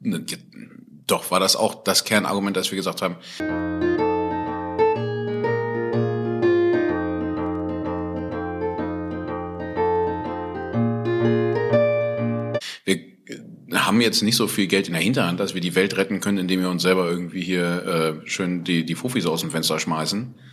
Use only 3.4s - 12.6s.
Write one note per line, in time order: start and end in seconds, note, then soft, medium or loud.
3.40 4.29 D#4 medium
3.49 3.96 F2 medium
3.81 3.98 F4 medium
3.98 4.45 F2 medium
3.98 4.77 A4 loud
4.31 4.94 D#4 soft
4.46 4.94 F2 medium
4.46 4.93 C4 medium
4.79 4.95 A4 loud
4.95 5.43 A#2 medium
4.95 5.43 G#4 loud
5.27 6.89 G#3 soft
5.44 5.91 A#2 medium
5.44 5.92 A#4 medium
5.74 6.24 F4 soft
5.92 6.40 A#2 medium
5.92 6.40 G#4 loud
6.25 6.42 F4 soft
6.42 6.72 G#2 medium
6.42 6.89 F4 medium
6.72 6.88 G2 medium
6.72 8.77 D#4 medium
6.88 7.36 F2 medium
6.88 7.20 C4 soft
7.20 7.68 C4 soft
7.37 7.84 F2 medium
7.69 7.85 C4 medium
7.84 8.30 F2 medium
7.84 8.15 C4 medium
8.16 8.30 C4 soft
8.31 8.77 F2 medium
8.31 8.78 C4 medium
8.61 8.78 A4 soft
8.78 9.26 F2 medium
8.78 9.58 D#4 medium
9.11 10.24 C4 medium
9.27 9.74 F2 medium
9.60 10.06 D#4 medium
9.76 10.23 F2 medium
9.76 10.54 A4 medium
10.07 10.71 D#4 medium
10.24 10.73 F2 medium
10.24 10.71 C4 medium
10.55 10.71 G4 soft
10.73 11.19 A#2 medium
10.73 11.23 G#4 soft
11.05 11.53 F4 medium
11.20 11.69 A#2 medium
11.25 11.99 G#4 medium
11.55 11.71 A#4 loud
11.69 12.16 A#2 medium
11.69 12.50 D5 loud
12.01 12.60 G#4 medium
12.17 12.60 A#2 medium
12.17 12.60 D4 soft
12.54 12.60 D5 loud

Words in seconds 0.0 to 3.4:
doch war das auch das Kernargument, dass wir gesagt haben,